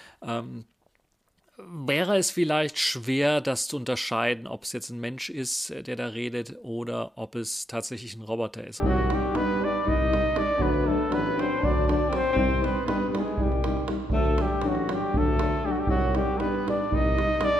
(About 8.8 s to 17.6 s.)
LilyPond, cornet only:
\new Staff \with { instrumentName = "Cornet" } { \time 7/8 \tempo 4 = 119 fis'8 g'8 b'8 d''8 ees''4 d''8 | b'8 a'8 b'8 c''8 d''8 d''8 c''8 | c''8 b'8 b'16. b'32 aes'8 g'4 r8 | a'8 g'8 fis'8 g'8 a'4 g'32 fis'32 g'16 |
fis'8 g'8 b'8 d''8 ees''4 d''8 | }